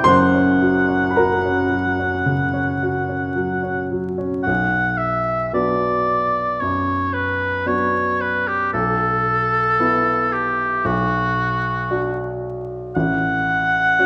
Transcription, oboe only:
0.08 F#5
4.43 F#5
4.97 E5
5.54 D5
6.60 C#5
7.13 B4
7.67 C#5
8.21 B4
8.48 G4
8.73 A4
10.33 G4
10.86 F#4
12.95 F#5

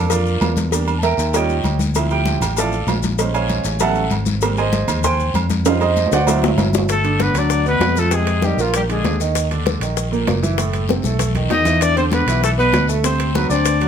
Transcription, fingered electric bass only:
Already playing: F2
0.41 E2
1.18 D#2
1.64 D2
2.41 A1
2.87 A#1
3.65 A1
4.11 G#1
4.88 D#2
5.34 F2
6.12 D2
6.56 G1
7.34 D2
7.80 F2
8.57 A#1
9.04 D#2
9.80 A#1
10.27 F#1
11.04 B1
11.50 E2
12.26 B1
12.73 D2
13.50 D2

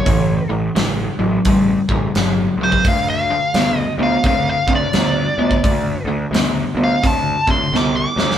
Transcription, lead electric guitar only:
Already playing: C#5
2.64 C5
2.88 F5
3.10 F5
3.78 D#5
4.03 F5
4.27 F5
4.50 F5
4.75 D5
6.84 F5
7.07 A5
7.50 C6
7.77 D6
7.96 D6

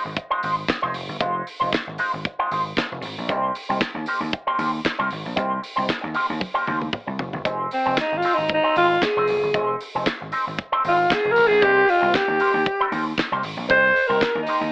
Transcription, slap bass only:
0.05 G#1
0.43 G#1
0.83 F1
0.94 F1
1.08 G1
1.21 F1
1.61 F1
1.87 G#1
2.13 G#1
2.51 G#1
2.92 F1
3.04 G#1
3.18 A#1
3.30 C2
3.69 C2
3.94 D#2
4.20 D#2
4.58 D#2
4.99 C2
5.12 G#1
5.25 A#1
5.38 C2
5.78 C2
6.03 D#2
6.30 D#2
6.68 D#2
7.07 C2
7.19 F1
7.33 G1
7.46 F1
7.86 F1
8.12 G#1
8.38 G#1
8.76 G#1
9.16 F1
9.29 F1
9.43 G1
9.54 F1
9.95 F1
10.21 G#1
10.47 G#1
10.84 G#1
11.25 F1
11.37 G#1
11.50 A#1
11.63 C2
12.02 C2
12.28 D#2
12.54 D#2
12.92 D#2
13.31 C2
13.44 G#1
13.57 A#1
13.70 C2
14.09 C2
14.35 D#2
14.61 D#2

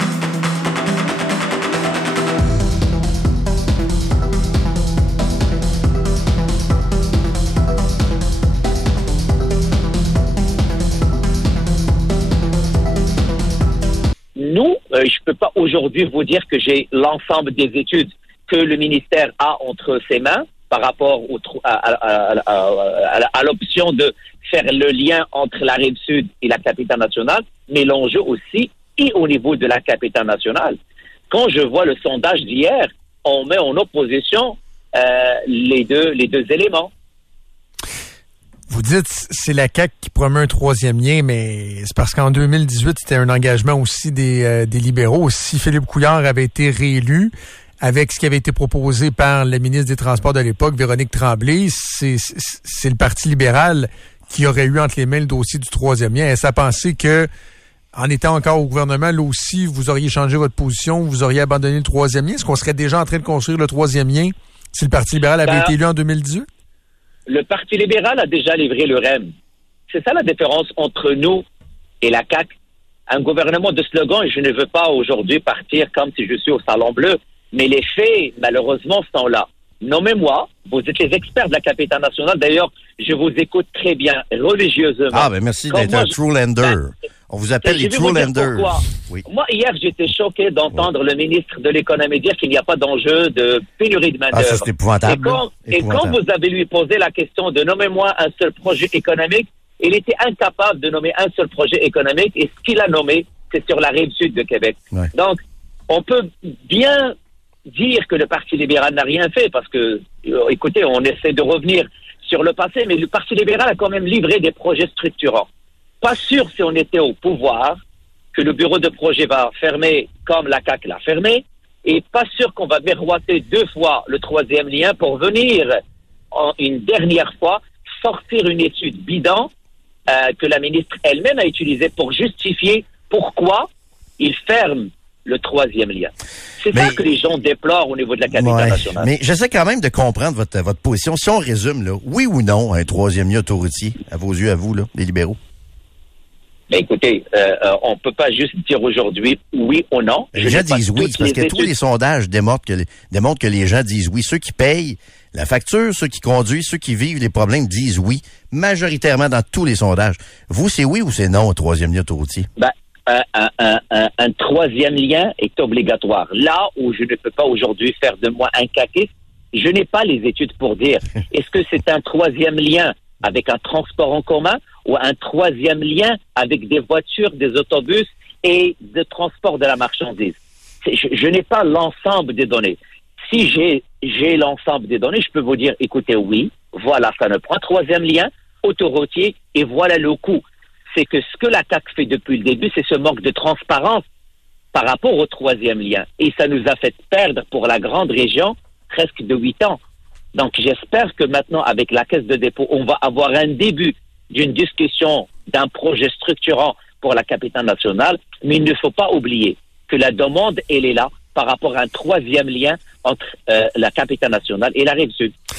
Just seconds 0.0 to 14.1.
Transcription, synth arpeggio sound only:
0.01 G3
0.23 E3
0.34 E3
0.44 E3
0.66 E3
0.88 G3
1.09 E3
1.31 G3
1.52 E3
1.74 E3
1.95 E3
2.17 E3
2.39 E3
2.60 G3
2.82 E3
2.93 E3
3.03 F3
3.25 E3
3.46 G3
3.68 E3
3.79 E3
3.90 F3
4.11 E3
4.33 G3
4.54 E3
4.65 E3
4.76 F3
4.97 E3
5.19 G3
5.41 E3
5.52 E3
5.62 F3
5.84 E3
6.05 G3
6.27 E3
6.38 E3
6.49 F3
6.70 E3
6.92 G3
7.13 E3
7.24 E3
7.35 F3
7.56 E3
7.78 G3
8.00 E3
8.11 E3
8.21 F3
8.43 E3
8.64 B3
8.86 E3
8.97 G3
9.08 D3
9.29 E3
9.51 G3
9.72 E3
9.83 E3
9.94 F3
10.16 E3
10.37 G3
10.59 E3
10.70 E3
10.80 F3
11.02 E3
11.23 G3
11.45 E3
11.56 E3
11.67 F3
11.88 E3
12.10 G3
12.31 E3
12.42 E3
12.53 F3
12.74 E3
12.96 G3
13.18 E3
13.29 E3
13.39 F3
13.61 E3
13.82 G3
14.04 E3

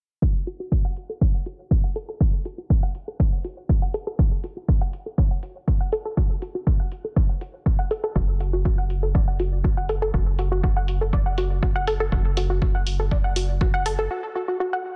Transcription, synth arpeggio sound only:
0.22 F#4
0.47 F#4
0.60 F#4
0.72 F#4
0.85 F#5
1.09 A4
1.21 C#5
1.34 F#5
1.46 F#4
1.71 F#4
1.84 F#5
1.96 A4
2.09 A4
2.21 F#4
2.45 F#4
2.58 F#4
2.70 F#4
2.83 F#5
3.08 A4
3.20 C#5
3.32 F#5
3.44 F#4
3.69 F#4
3.82 F#5
3.94 A4
4.07 A4
4.19 F#4
4.44 F#4
4.57 F#4
4.69 F#4
4.81 F#5
5.06 A4
5.18 C#5
5.31 F#5
5.43 F#4
5.68 F#4
5.80 F#5
5.92 A4
6.05 A4
6.17 F#4
6.42 F#4
6.55 F#4
6.67 F#4
6.80 F#5
7.05 A4
7.16 C#5
7.29 F#5
7.41 F#4
7.66 F#4
7.79 F#5
7.91 A4
8.04 A4
8.16 F#4
8.40 F#4
8.53 F#4
8.65 F#4
8.78 F#5
9.03 A4
9.15 D5
9.28 F#5
9.40 F#4
9.64 F#4
9.77 F#5
9.89 A4
10.02 A4
10.14 F#4
10.39 F#4
10.52 F#4
10.64 F#4
10.77 F#5
11.01 A4
11.13 D5
11.26 F#5
11.38 F#4
11.63 F#4
11.76 F#5
11.88 A4
12.00 A4
12.12 F#4
12.37 F#4
12.50 F#4
12.62 F#4
12.75 F#5
12.99 A4
13.11 D5
13.24 F#5
13.36 F#4
13.61 F#4
13.74 F#5
13.86 A4
13.99 A4
14.11 F#4
14.35 F#4
14.48 F#4
14.60 F#4
14.73 F#5

